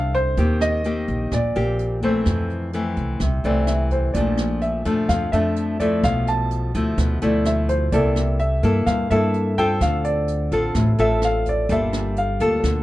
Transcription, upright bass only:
0.00 0.34 C2 medium
0.37 1.04 D#2 medium
1.08 1.30 A#1 medium
1.32 1.54 A#1 medium
1.56 2.22 A#1 medium
2.26 2.93 F2 medium
2.97 3.19 C2 medium
3.21 3.43 C2 medium
3.44 4.11 C2 medium
4.15 4.82 A#1 medium
4.85 5.08 F2 medium
5.09 5.31 F2 loud
5.33 6.00 F2 medium
6.03 6.70 B1 loud
6.75 6.96 D2 medium
6.98 7.20 D2 loud
7.22 7.89 D2 loud
7.92 8.59 C2 loud
8.63 8.85 G2 medium
8.87 9.09 G2 medium
9.11 9.77 G2 medium
9.81 10.48 D2 loud
10.52 10.74 A1 medium
10.75 10.97 A1 loud
10.99 11.65 A1 medium
11.69 12.36 G1 medium
12.40 12.62 D2 medium
12.64 12.82 D2 medium

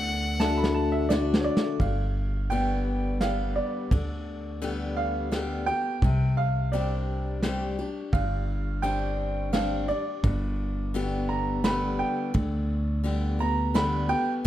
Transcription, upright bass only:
0.00 1.47 D2 medium
1.80 3.58 G1 medium
3.91 5.69 D2 medium
6.02 7.80 C2 medium
8.13 9.91 G1 medium
10.23 12.01 G1 medium
12.35 14.12 D2 medium

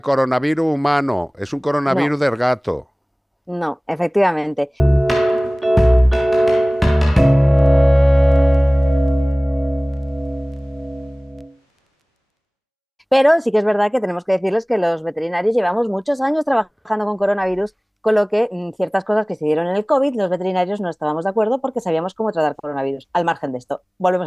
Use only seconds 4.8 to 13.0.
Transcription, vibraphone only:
4.80 5.52 F#4 loud
4.80 5.52 A4 medium
4.80 5.52 E5 loud
5.62 5.94 F#4 medium
5.62 5.94 A4 medium
5.62 5.95 E5 loud
6.11 6.93 F#4 medium
6.11 6.93 A4 medium
6.11 6.93 E5 loud
7.16 11.38 C#4 medium
7.16 11.38 B4 medium
7.16 11.38 D#5 medium
7.16 11.38 E5 medium

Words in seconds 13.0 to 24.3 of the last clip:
Pero sí que es verdad que tenemos que decirles que los veterinarios llevamos muchos años trabajando con coronavirus, con lo que mm, ciertas cosas que se dieron en el COVID, los veterinarios no estábamos de acuerdo porque sabíamos cómo tratar coronavirus. Al margen de esto, volvemos